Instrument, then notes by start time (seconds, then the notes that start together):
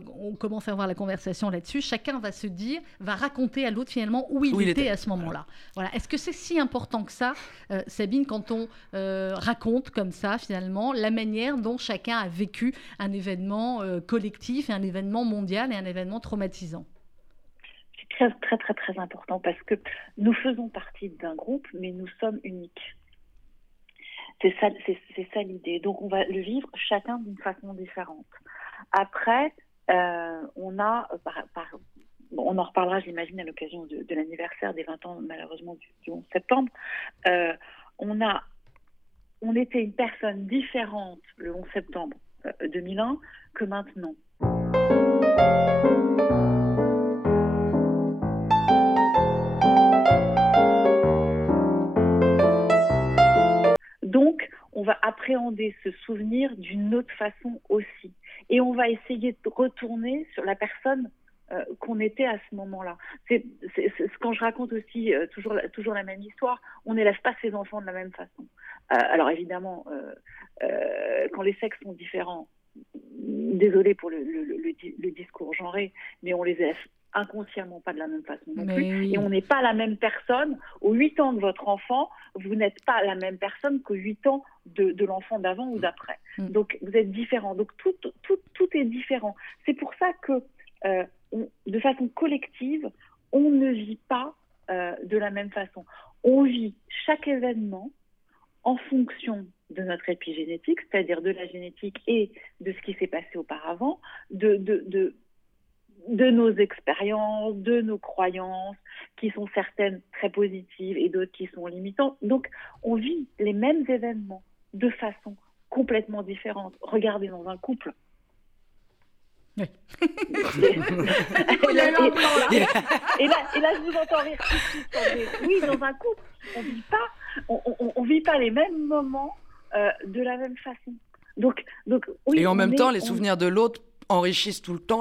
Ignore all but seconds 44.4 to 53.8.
grand piano
44.43 A#1
44.74 C5
44.89 G#3 A#3 C4 C#4 C#5
45.22 D#5
45.36 F1 C#5 F5
45.67 C#5
45.83 G#3 A#3 C4 C#4 C5
46.18 A4 D5
46.29 B1 B2
46.77 A3 B3 D4
47.25 E2 G#3
47.73 E3 G#3 C4 D4
48.22 A1
48.51 A5
48.68 G3 A3 C4 G5
48.96 A#5
49.14 E1 C5 A5
49.61 G3 A3 C4 G5
49.77 G5
49.92 E5
50.06 C#5 F5
50.10 A#1
50.37 G5
50.54 G#3 A#3 C#4 F5
50.84 G4 C#5
51.03 D#2
51.48 F3 G3 C#4 D#4
51.96 F2 A3
52.22 C5
52.39 F3 D5
52.43 A3 E4
52.70 E5
52.90 C2
53.18 F5
53.35 F3 A3 E4
53.64 A#4 D5